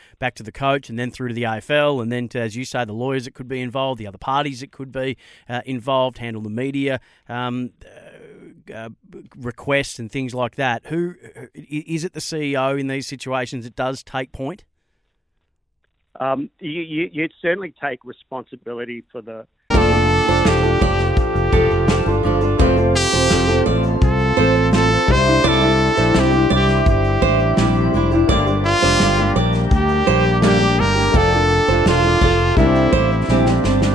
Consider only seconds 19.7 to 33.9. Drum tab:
SH |xxxxxx-xxxxxxx-x|xxx-xx-xxx-xxx-x|xx-xxx-xxx-xxxxx|xxxxxxxxxxxxxx-x|
SD |----o--o----o---|----o-------o---|----o--o----o---|----o--o----o---|
BD |o-----o-o-o-----|o-------o-----o-|--------o-o-----|o-------o-------|

SH |xxxxxxxxxx-x----|
SD |----o-------oooo|
BD |o-----o-o-o-----|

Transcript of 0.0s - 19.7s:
back to the coach, and then through to the AFL, and then to, as you say, the lawyers that could be involved, the other parties that could be uh, involved, handle the media. Um, uh, uh requests and things like that. Who is it? The CEO in these situations that does take point? Um, you, you, would certainly take responsibility for the